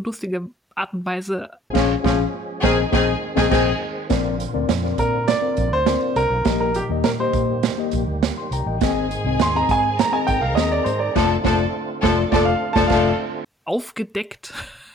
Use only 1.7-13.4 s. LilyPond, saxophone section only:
\new Staff \with { instrumentName = "Saxophone section" } { \time 4/4 \key bes \mixolydian \tempo 4 = 102 <f des'>8 <f des'>8 r8 <ees c' aes'>8 <ees c' aes'>8 r16 <ees c' aes'>16 <ees c' aes'>8 r8 | r1 | r1 | r1 |
<f d' a'>8 <f d' a'>8 r8 <f d' a'>8 <f d' a'>8 r16 <f d' a'>16 <f d' a'>8 r8 | }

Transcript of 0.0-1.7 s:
lustige Art und Weise